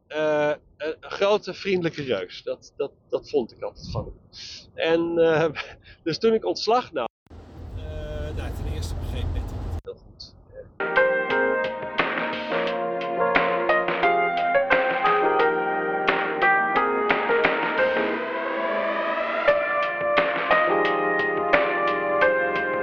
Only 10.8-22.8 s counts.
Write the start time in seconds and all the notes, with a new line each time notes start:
Already playing: F1 D#3 F3 G3 A#3 D#4 G4 A#4
10.96 F1 C5, closed hi-hat
11.29 C3 G#3 C4 D#4 G#4 A#4, kick, closed hi-hat
11.64 kick, closed hi-hat
11.82 F1, kick
11.98 snare, closed hi-hat
12.18 snare
12.33 F1, kick, open hi-hat
12.50 F3 F4 A#4 C#5, snare
12.67 C#3 F3 F4, closed hi-hat
13.01 closed hi-hat
13.17 F3 F4 A#4
13.21 C#5
13.35 snare, closed hi-hat
13.69 D#5, closed hi-hat
13.88 snare
14.02 F1 F3 G#3 C4 F4 G4 G#4 F5 G5, kick, closed hi-hat, riser
14.37 closed hi-hat
14.55 F1 C#5, kick
14.70 C5, snare, closed hi-hat
14.91 snare
15.04 F1 G#4, snare, closed hi-hat
15.22 F3 D#4 G4 A#4
15.39 D#3 G3 A#3 A#4, closed hi-hat
15.74 F1
16.08 snare, closed hi-hat
16.42 F1 G4, closed hi-hat
16.75 C3 G#3 C4 D#4 G#4 A#4, kick, closed hi-hat
17.09 snare, closed hi-hat
17.28 F1 A#4, snare
17.44 snare, closed hi-hat
17.63 snare
17.78 C2 C5, kick, open hi-hat
17.95 C3 A#3 D#4 E4 G#4, snare
18.13 G#3 E4
19.48 F1 D#3 G#3 F4 D5, kick, closed hi-hat
19.83 closed hi-hat
20.01 F1, kick
20.17 snare, closed hi-hat
20.36 snare
20.51 D#1 D#5, snare, closed hi-hat
20.67 F3 D#4 G4
20.71 G#4
20.85 closed hi-hat
21.19 F1, kick, closed hi-hat
21.37 kick
21.53 D5, snare, closed hi-hat
21.87 C2, closed hi-hat
22.21 C5, kick, closed hi-hat
22.56 kick, closed hi-hat
22.74 F1, kick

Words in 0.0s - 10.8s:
Uh, een grote vriendelijke reus. Dat, dat, dat vond ik altijd van hem. En uh, dus toen ik ontslag nam. Uh, nou, ten eerste begreep Patrick heel goed.